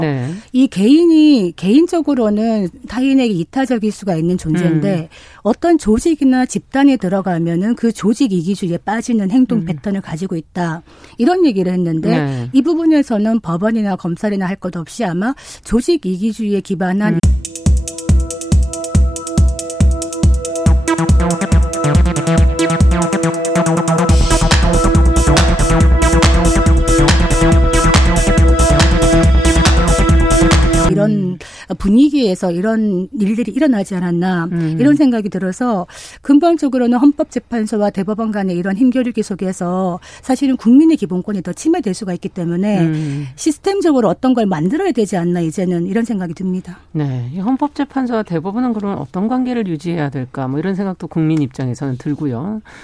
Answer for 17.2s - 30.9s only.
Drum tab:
CC |----------------|----------------|----------------|----------------|
HH |x-xxxxxxxxxxxxxx|x-xxxxxxxxxxxxxx|x-xxxxxxxxxxxxxx|x-xxxxxxxxxxxxxx|
CP |----------------|----------------|----------------|----------------|
BD |o---o---o---o---|o---o---o---o---|o---o---o---o---|o---o-----------|

CC |x---------------|----------------|----------------|----------------|
HH |x-oxxxoxxxoxxxox|x-oxxxoxxxoxxxox|x-oxxxoxxxoxxxox|x-oxxxoxxxoxxxox|
CP |----x-------x---|----x-------x---|----x-------x---|----x-------x---|
BD |o---o---o---o---|o---o---o---o---|o---o---o---o---|o---o---o---o---|